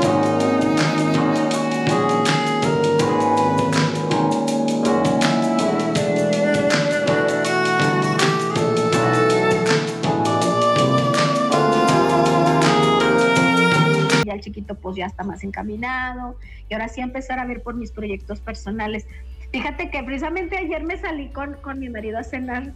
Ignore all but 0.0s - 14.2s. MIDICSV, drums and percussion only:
0, 0, Header, 1, 2, 480
1, 0, Start_track
1, 0, Tempo, 740741
1, 25, Time_signature, 4, 2, 24, 8
1, 9221, End_track
2, 0, Start_track
2, 0, Title_t, "Drums"
2, 12, Note_on_c, 9, 42, 81
2, 19, Note_on_c, 9, 36, 88
2, 26, Note_on_c, 9, 82, 67
2, 76, Note_off_c, 9, 42, 0
2, 83, Note_off_c, 9, 36, 0
2, 91, Note_off_c, 9, 82, 0
2, 149, Note_on_c, 9, 42, 32
2, 165, Note_on_c, 9, 82, 40
2, 214, Note_off_c, 9, 42, 0
2, 230, Note_off_c, 9, 82, 0
2, 261, Note_on_c, 9, 42, 60
2, 261, Note_on_c, 9, 82, 43
2, 326, Note_off_c, 9, 42, 0
2, 326, Note_off_c, 9, 82, 0
2, 397, Note_on_c, 9, 42, 36
2, 397, Note_on_c, 9, 82, 43
2, 403, Note_on_c, 9, 36, 80
2, 462, Note_off_c, 9, 42, 0
2, 462, Note_off_c, 9, 82, 0
2, 468, Note_off_c, 9, 36, 0
2, 501, Note_on_c, 9, 42, 77
2, 504, Note_on_c, 9, 26, 52
2, 504, Note_on_c, 9, 82, 53
2, 518, Note_on_c, 9, 39, 84
2, 524, Note_on_c, 9, 38, 93
2, 566, Note_off_c, 9, 42, 0
2, 569, Note_off_c, 9, 26, 0
2, 569, Note_off_c, 9, 82, 0
2, 583, Note_off_c, 9, 39, 0
2, 588, Note_off_c, 9, 38, 0
2, 633, Note_on_c, 9, 42, 45
2, 642, Note_on_c, 9, 82, 45
2, 698, Note_off_c, 9, 42, 0
2, 707, Note_off_c, 9, 82, 0
2, 738, Note_on_c, 9, 42, 59
2, 746, Note_on_c, 9, 36, 92
2, 803, Note_off_c, 9, 42, 0
2, 810, Note_off_c, 9, 36, 0
2, 879, Note_on_c, 9, 42, 50
2, 884, Note_on_c, 9, 82, 44
2, 943, Note_off_c, 9, 42, 0
2, 948, Note_off_c, 9, 82, 0
2, 978, Note_on_c, 9, 42, 74
2, 994, Note_on_c, 9, 82, 61
2, 1043, Note_off_c, 9, 42, 0
2, 1059, Note_off_c, 9, 82, 0
2, 1111, Note_on_c, 9, 42, 47
2, 1127, Note_on_c, 9, 82, 43
2, 1176, Note_off_c, 9, 42, 0
2, 1192, Note_off_c, 9, 82, 0
2, 1211, Note_on_c, 9, 36, 88
2, 1224, Note_on_c, 9, 42, 61
2, 1235, Note_on_c, 9, 82, 43
2, 1275, Note_off_c, 9, 36, 0
2, 1289, Note_off_c, 9, 42, 0
2, 1299, Note_off_c, 9, 82, 0
2, 1356, Note_on_c, 9, 42, 43
2, 1365, Note_on_c, 9, 82, 42
2, 1420, Note_off_c, 9, 42, 0
2, 1430, Note_off_c, 9, 82, 0
2, 1460, Note_on_c, 9, 42, 77
2, 1466, Note_on_c, 9, 26, 73
2, 1466, Note_on_c, 9, 82, 70
2, 1478, Note_on_c, 9, 39, 71
2, 1483, Note_on_c, 9, 38, 91
2, 1525, Note_off_c, 9, 42, 0
2, 1531, Note_off_c, 9, 26, 0
2, 1531, Note_off_c, 9, 82, 0
2, 1543, Note_off_c, 9, 39, 0
2, 1548, Note_off_c, 9, 38, 0
2, 1598, Note_on_c, 9, 42, 34
2, 1600, Note_on_c, 9, 82, 45
2, 1662, Note_off_c, 9, 42, 0
2, 1664, Note_off_c, 9, 82, 0
2, 1700, Note_on_c, 9, 42, 67
2, 1703, Note_on_c, 9, 36, 87
2, 1707, Note_on_c, 9, 82, 43
2, 1765, Note_off_c, 9, 42, 0
2, 1768, Note_off_c, 9, 36, 0
2, 1772, Note_off_c, 9, 82, 0
2, 1838, Note_on_c, 9, 82, 36
2, 1839, Note_on_c, 9, 42, 43
2, 1903, Note_off_c, 9, 42, 0
2, 1903, Note_off_c, 9, 82, 0
2, 1939, Note_on_c, 9, 82, 63
2, 1940, Note_on_c, 9, 42, 79
2, 1943, Note_on_c, 9, 36, 91
2, 2004, Note_off_c, 9, 82, 0
2, 2005, Note_off_c, 9, 42, 0
2, 2007, Note_off_c, 9, 36, 0
2, 2076, Note_on_c, 9, 42, 36
2, 2081, Note_on_c, 9, 82, 41
2, 2141, Note_off_c, 9, 42, 0
2, 2146, Note_off_c, 9, 82, 0
2, 2183, Note_on_c, 9, 82, 44
2, 2187, Note_on_c, 9, 42, 57
2, 2248, Note_off_c, 9, 82, 0
2, 2252, Note_off_c, 9, 42, 0
2, 2318, Note_on_c, 9, 82, 43
2, 2325, Note_on_c, 9, 42, 34
2, 2326, Note_on_c, 9, 36, 82
2, 2382, Note_off_c, 9, 82, 0
2, 2389, Note_off_c, 9, 42, 0
2, 2391, Note_off_c, 9, 36, 0
2, 2415, Note_on_c, 9, 26, 58
2, 2415, Note_on_c, 9, 82, 58
2, 2424, Note_on_c, 9, 42, 76
2, 2442, Note_on_c, 9, 39, 85
2, 2447, Note_on_c, 9, 38, 102
2, 2479, Note_off_c, 9, 26, 0
2, 2479, Note_off_c, 9, 82, 0
2, 2489, Note_off_c, 9, 42, 0
2, 2507, Note_off_c, 9, 39, 0
2, 2512, Note_off_c, 9, 38, 0
2, 2562, Note_on_c, 9, 42, 46
2, 2562, Note_on_c, 9, 82, 42
2, 2626, Note_off_c, 9, 82, 0
2, 2627, Note_off_c, 9, 42, 0
2, 2663, Note_on_c, 9, 42, 57
2, 2667, Note_on_c, 9, 36, 101
2, 2728, Note_off_c, 9, 42, 0
2, 2732, Note_off_c, 9, 36, 0
2, 2794, Note_on_c, 9, 82, 44
2, 2801, Note_on_c, 9, 42, 55
2, 2859, Note_off_c, 9, 82, 0
2, 2866, Note_off_c, 9, 42, 0
2, 2901, Note_on_c, 9, 82, 64
2, 2903, Note_on_c, 9, 42, 67
2, 2966, Note_off_c, 9, 82, 0
2, 2968, Note_off_c, 9, 42, 0
2, 3033, Note_on_c, 9, 42, 46
2, 3043, Note_on_c, 9, 82, 44
2, 3098, Note_off_c, 9, 42, 0
2, 3108, Note_off_c, 9, 82, 0
2, 3143, Note_on_c, 9, 42, 63
2, 3146, Note_on_c, 9, 82, 44
2, 3208, Note_off_c, 9, 42, 0
2, 3211, Note_off_c, 9, 82, 0
2, 3270, Note_on_c, 9, 42, 44
2, 3273, Note_on_c, 9, 36, 92
2, 3277, Note_on_c, 9, 82, 46
2, 3335, Note_off_c, 9, 42, 0
2, 3338, Note_off_c, 9, 36, 0
2, 3342, Note_off_c, 9, 82, 0
2, 3377, Note_on_c, 9, 42, 78
2, 3384, Note_on_c, 9, 26, 70
2, 3384, Note_on_c, 9, 82, 71
2, 3394, Note_on_c, 9, 39, 73
2, 3400, Note_on_c, 9, 38, 97
2, 3442, Note_off_c, 9, 42, 0
2, 3449, Note_off_c, 9, 26, 0
2, 3449, Note_off_c, 9, 82, 0
2, 3459, Note_off_c, 9, 39, 0
2, 3465, Note_off_c, 9, 38, 0
2, 3514, Note_on_c, 9, 42, 36
2, 3523, Note_on_c, 9, 82, 50
2, 3579, Note_off_c, 9, 42, 0
2, 3587, Note_off_c, 9, 82, 0
2, 3620, Note_on_c, 9, 42, 72
2, 3628, Note_on_c, 9, 82, 46
2, 3685, Note_off_c, 9, 42, 0
2, 3693, Note_off_c, 9, 82, 0
2, 3756, Note_on_c, 9, 42, 50
2, 3761, Note_on_c, 9, 82, 36
2, 3820, Note_off_c, 9, 42, 0
2, 3826, Note_off_c, 9, 82, 0
2, 3857, Note_on_c, 9, 42, 75
2, 3860, Note_on_c, 9, 36, 96
2, 3865, Note_on_c, 9, 82, 68
2, 3921, Note_off_c, 9, 42, 0
2, 3925, Note_off_c, 9, 36, 0
2, 3930, Note_off_c, 9, 82, 0
2, 3993, Note_on_c, 9, 42, 32
2, 4005, Note_on_c, 9, 82, 38
2, 4058, Note_off_c, 9, 42, 0
2, 4070, Note_off_c, 9, 82, 0
2, 4100, Note_on_c, 9, 42, 68
2, 4108, Note_on_c, 9, 82, 42
2, 4165, Note_off_c, 9, 42, 0
2, 4173, Note_off_c, 9, 82, 0
2, 4238, Note_on_c, 9, 42, 36
2, 4240, Note_on_c, 9, 82, 44
2, 4244, Note_on_c, 9, 36, 79
2, 4303, Note_off_c, 9, 42, 0
2, 4305, Note_off_c, 9, 82, 0
2, 4308, Note_off_c, 9, 36, 0
2, 4344, Note_on_c, 9, 26, 58
2, 4344, Note_on_c, 9, 42, 77
2, 4344, Note_on_c, 9, 82, 57
2, 4361, Note_on_c, 9, 39, 81
2, 4366, Note_on_c, 9, 38, 101
2, 4408, Note_off_c, 9, 42, 0
2, 4409, Note_off_c, 9, 26, 0
2, 4409, Note_off_c, 9, 82, 0
2, 4426, Note_off_c, 9, 39, 0
2, 4431, Note_off_c, 9, 38, 0
2, 4477, Note_on_c, 9, 42, 47
2, 4486, Note_on_c, 9, 82, 47
2, 4542, Note_off_c, 9, 42, 0
2, 4551, Note_off_c, 9, 82, 0
2, 4584, Note_on_c, 9, 42, 62
2, 4587, Note_on_c, 9, 36, 101
2, 4649, Note_off_c, 9, 42, 0
2, 4651, Note_off_c, 9, 36, 0
2, 4720, Note_on_c, 9, 42, 51
2, 4728, Note_on_c, 9, 82, 43
2, 4785, Note_off_c, 9, 42, 0
2, 4792, Note_off_c, 9, 82, 0
2, 4825, Note_on_c, 9, 42, 75
2, 4831, Note_on_c, 9, 82, 63
2, 4890, Note_off_c, 9, 42, 0
2, 4896, Note_off_c, 9, 82, 0
2, 4959, Note_on_c, 9, 42, 48
2, 4970, Note_on_c, 9, 82, 42
2, 5024, Note_off_c, 9, 42, 0
2, 5035, Note_off_c, 9, 82, 0
2, 5052, Note_on_c, 9, 36, 94
2, 5065, Note_on_c, 9, 42, 64
2, 5077, Note_on_c, 9, 82, 43
2, 5117, Note_off_c, 9, 36, 0
2, 5130, Note_off_c, 9, 42, 0
2, 5142, Note_off_c, 9, 82, 0
2, 5198, Note_on_c, 9, 42, 41
2, 5208, Note_on_c, 9, 82, 44
2, 5263, Note_off_c, 9, 42, 0
2, 5273, Note_off_c, 9, 82, 0
2, 5309, Note_on_c, 9, 26, 71
2, 5309, Note_on_c, 9, 42, 81
2, 5309, Note_on_c, 9, 82, 76
2, 5326, Note_on_c, 9, 39, 81
2, 5332, Note_on_c, 9, 38, 93
2, 5373, Note_off_c, 9, 26, 0
2, 5373, Note_off_c, 9, 82, 0
2, 5374, Note_off_c, 9, 42, 0
2, 5391, Note_off_c, 9, 39, 0
2, 5397, Note_off_c, 9, 38, 0
2, 5441, Note_on_c, 9, 42, 37
2, 5449, Note_on_c, 9, 82, 50
2, 5505, Note_off_c, 9, 42, 0
2, 5514, Note_off_c, 9, 82, 0
2, 5544, Note_on_c, 9, 42, 67
2, 5545, Note_on_c, 9, 36, 86
2, 5557, Note_on_c, 9, 82, 45
2, 5609, Note_off_c, 9, 42, 0
2, 5610, Note_off_c, 9, 36, 0
2, 5621, Note_off_c, 9, 82, 0
2, 5680, Note_on_c, 9, 42, 49
2, 5688, Note_on_c, 9, 82, 37
2, 5745, Note_off_c, 9, 42, 0
2, 5752, Note_off_c, 9, 82, 0
2, 5784, Note_on_c, 9, 36, 92
2, 5784, Note_on_c, 9, 42, 91
2, 5792, Note_on_c, 9, 82, 68
2, 5848, Note_off_c, 9, 36, 0
2, 5848, Note_off_c, 9, 42, 0
2, 5857, Note_off_c, 9, 82, 0
2, 5919, Note_on_c, 9, 42, 34
2, 5926, Note_on_c, 9, 82, 43
2, 5984, Note_off_c, 9, 42, 0
2, 5991, Note_off_c, 9, 82, 0
2, 6025, Note_on_c, 9, 42, 65
2, 6025, Note_on_c, 9, 82, 48
2, 6090, Note_off_c, 9, 42, 0
2, 6090, Note_off_c, 9, 82, 0
2, 6160, Note_on_c, 9, 82, 49
2, 6164, Note_on_c, 9, 42, 36
2, 6166, Note_on_c, 9, 36, 81
2, 6225, Note_off_c, 9, 82, 0
2, 6229, Note_off_c, 9, 42, 0
2, 6231, Note_off_c, 9, 36, 0
2, 6259, Note_on_c, 9, 26, 60
2, 6259, Note_on_c, 9, 82, 57
2, 6268, Note_on_c, 9, 42, 73
2, 6285, Note_on_c, 9, 39, 86
2, 6291, Note_on_c, 9, 38, 109
2, 6324, Note_off_c, 9, 26, 0
2, 6324, Note_off_c, 9, 82, 0
2, 6333, Note_off_c, 9, 42, 0
2, 6350, Note_off_c, 9, 39, 0
2, 6355, Note_off_c, 9, 38, 0
2, 6398, Note_on_c, 9, 42, 45
2, 6403, Note_on_c, 9, 82, 48
2, 6463, Note_off_c, 9, 42, 0
2, 6468, Note_off_c, 9, 82, 0
2, 6501, Note_on_c, 9, 42, 57
2, 6507, Note_on_c, 9, 36, 103
2, 6566, Note_off_c, 9, 42, 0
2, 6572, Note_off_c, 9, 36, 0
2, 6642, Note_on_c, 9, 82, 47
2, 6644, Note_on_c, 9, 42, 49
2, 6707, Note_off_c, 9, 82, 0
2, 6708, Note_off_c, 9, 42, 0
2, 6749, Note_on_c, 9, 42, 75
2, 6752, Note_on_c, 9, 82, 66
2, 6814, Note_off_c, 9, 42, 0
2, 6817, Note_off_c, 9, 82, 0
2, 6879, Note_on_c, 9, 42, 51
2, 6886, Note_on_c, 9, 82, 42
2, 6944, Note_off_c, 9, 42, 0
2, 6950, Note_off_c, 9, 82, 0
2, 6972, Note_on_c, 9, 36, 93
2, 6987, Note_on_c, 9, 82, 43
2, 6988, Note_on_c, 9, 42, 65
2, 7037, Note_off_c, 9, 36, 0
2, 7051, Note_off_c, 9, 82, 0
2, 7053, Note_off_c, 9, 42, 0
2, 7115, Note_on_c, 9, 82, 48
2, 7116, Note_on_c, 9, 36, 93
2, 7119, Note_on_c, 9, 42, 45
2, 7144, Note_on_c, 9, 38, 37
2, 7180, Note_off_c, 9, 82, 0
2, 7181, Note_off_c, 9, 36, 0
2, 7184, Note_off_c, 9, 42, 0
2, 7208, Note_off_c, 9, 38, 0
2, 7219, Note_on_c, 9, 26, 77
2, 7219, Note_on_c, 9, 82, 66
2, 7227, Note_on_c, 9, 42, 80
2, 7245, Note_on_c, 9, 39, 87
2, 7250, Note_on_c, 9, 38, 97
2, 7284, Note_off_c, 9, 26, 0
2, 7284, Note_off_c, 9, 82, 0
2, 7292, Note_off_c, 9, 42, 0
2, 7310, Note_off_c, 9, 39, 0
2, 7315, Note_off_c, 9, 38, 0
2, 7356, Note_on_c, 9, 82, 51
2, 7361, Note_on_c, 9, 42, 38
2, 7421, Note_off_c, 9, 82, 0
2, 7425, Note_off_c, 9, 42, 0
2, 7463, Note_on_c, 9, 82, 45
2, 7465, Note_on_c, 9, 42, 73
2, 7528, Note_off_c, 9, 82, 0
2, 7530, Note_off_c, 9, 42, 0
2, 7595, Note_on_c, 9, 82, 38
2, 7600, Note_on_c, 9, 42, 50
2, 7611, Note_on_c, 9, 38, 35
2, 7659, Note_off_c, 9, 82, 0
2, 7665, Note_off_c, 9, 42, 0
2, 7676, Note_off_c, 9, 38, 0
2, 7696, Note_on_c, 9, 82, 83
2, 7702, Note_on_c, 9, 36, 106
2, 7706, Note_on_c, 9, 42, 93
2, 7761, Note_off_c, 9, 82, 0
2, 7767, Note_off_c, 9, 36, 0
2, 7771, Note_off_c, 9, 42, 0
2, 7834, Note_on_c, 9, 82, 44
2, 7838, Note_on_c, 9, 42, 35
2, 7899, Note_off_c, 9, 82, 0
2, 7903, Note_off_c, 9, 42, 0
2, 7939, Note_on_c, 9, 82, 51
2, 7944, Note_on_c, 9, 42, 66
2, 8004, Note_off_c, 9, 82, 0
2, 8008, Note_off_c, 9, 42, 0
2, 8073, Note_on_c, 9, 82, 52
2, 8082, Note_on_c, 9, 42, 42
2, 8138, Note_off_c, 9, 82, 0
2, 8147, Note_off_c, 9, 42, 0
2, 8175, Note_on_c, 9, 26, 64
2, 8175, Note_on_c, 9, 82, 66
2, 8183, Note_on_c, 9, 42, 87
2, 8200, Note_on_c, 9, 39, 91
2, 8206, Note_on_c, 9, 38, 118
2, 8240, Note_off_c, 9, 26, 0
2, 8240, Note_off_c, 9, 82, 0
2, 8248, Note_off_c, 9, 42, 0
2, 8265, Note_off_c, 9, 39, 0
2, 8270, Note_off_c, 9, 38, 0
2, 8311, Note_on_c, 9, 82, 54
2, 8316, Note_on_c, 9, 42, 37
2, 8376, Note_off_c, 9, 82, 0
2, 8381, Note_off_c, 9, 42, 0
2, 8425, Note_on_c, 9, 42, 67
2, 8490, Note_off_c, 9, 42, 0
2, 8543, Note_on_c, 9, 82, 52
2, 8561, Note_on_c, 9, 42, 53
2, 8608, Note_off_c, 9, 82, 0
2, 8626, Note_off_c, 9, 42, 0
2, 8654, Note_on_c, 9, 82, 66
2, 8660, Note_on_c, 9, 36, 98
2, 8661, Note_on_c, 9, 42, 87
2, 8719, Note_off_c, 9, 82, 0
2, 8724, Note_off_c, 9, 36, 0
2, 8726, Note_off_c, 9, 42, 0
2, 8790, Note_on_c, 9, 82, 49
2, 8794, Note_on_c, 9, 42, 34
2, 8855, Note_off_c, 9, 82, 0
2, 8859, Note_off_c, 9, 42, 0
2, 8888, Note_on_c, 9, 36, 103
2, 8902, Note_on_c, 9, 42, 72
2, 8903, Note_on_c, 9, 82, 48
2, 8953, Note_off_c, 9, 36, 0
2, 8967, Note_off_c, 9, 42, 0
2, 8968, Note_off_c, 9, 82, 0
2, 9029, Note_on_c, 9, 82, 54
2, 9035, Note_on_c, 9, 42, 46
2, 9059, Note_on_c, 9, 38, 41
2, 9094, Note_off_c, 9, 82, 0
2, 9099, Note_off_c, 9, 42, 0
2, 9124, Note_off_c, 9, 38, 0
2, 9135, Note_on_c, 9, 26, 76
2, 9135, Note_on_c, 9, 82, 83
2, 9136, Note_on_c, 9, 42, 91
2, 9153, Note_on_c, 9, 39, 81
2, 9159, Note_on_c, 9, 38, 111
2, 9200, Note_off_c, 9, 26, 0
2, 9200, Note_off_c, 9, 82, 0
2, 9201, Note_off_c, 9, 42, 0
2, 9218, Note_off_c, 9, 39, 0
2, 9221, Note_off_c, 9, 38, 0
2, 9221, End_track
0, 0, End_of_file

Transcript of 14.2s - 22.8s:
ya el chiquito pues ya está más encaminado y ahora sí empezar a ver por mis proyectos personales. Fíjate que precisamente ayer me salí con, con mi marido a cenar